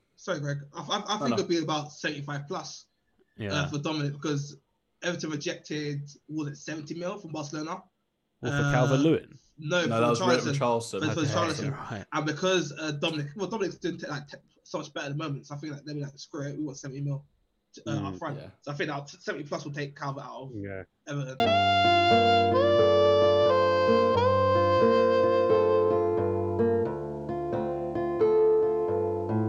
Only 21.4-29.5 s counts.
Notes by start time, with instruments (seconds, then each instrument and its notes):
21.44 steel-string acoustic guitar G2, harmonica F5
21.85 steel-string acoustic guitar F4
22.10 steel-string acoustic guitar G2 A#3
22.52 steel-string acoustic guitar F4, harmonica D5
22.78 steel-string acoustic guitar G2 A4
23.22 steel-string acoustic guitar F4
23.46 steel-string acoustic guitar G2
23.51 harmonica C5
23.88 steel-string acoustic guitar A#3
24.14 steel-string acoustic guitar G2, harmonica C5
24.55 steel-string acoustic guitar F4
24.80 steel-string acoustic guitar G2 A#3
25.23 steel-string acoustic guitar F4
25.49 steel-string acoustic guitar G2 A4
25.90 steel-string acoustic guitar F4
26.17 steel-string acoustic guitar G2
26.59 steel-string acoustic guitar A#3
26.85 steel-string acoustic guitar D2
27.29 steel-string acoustic guitar F4
27.52 steel-string acoustic guitar D2 C4
27.95 steel-string acoustic guitar F4
28.19 steel-string acoustic guitar D2 A4
28.62 steel-string acoustic guitar F4
28.88 steel-string acoustic guitar G2
29.29 steel-string acoustic guitar A2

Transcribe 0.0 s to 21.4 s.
Sorry, Greg. I, I, I think it would be about 75 plus Yeah, uh, for Dominic because Everton rejected was it 70 mil from Barcelona? Well, for uh, Calvert Lewin. No, no, from that was Charlton. Richarlison. For- for Okay. Charlton. right. And because uh, Dominic, well, Dominic's doing t- like t- so much better at the moment, so I think like they'll be like, screw it, we want 70 mil uh, Mm, up front. yeah. So I think that 70 plus will take Calvin out of Yeah, Everton.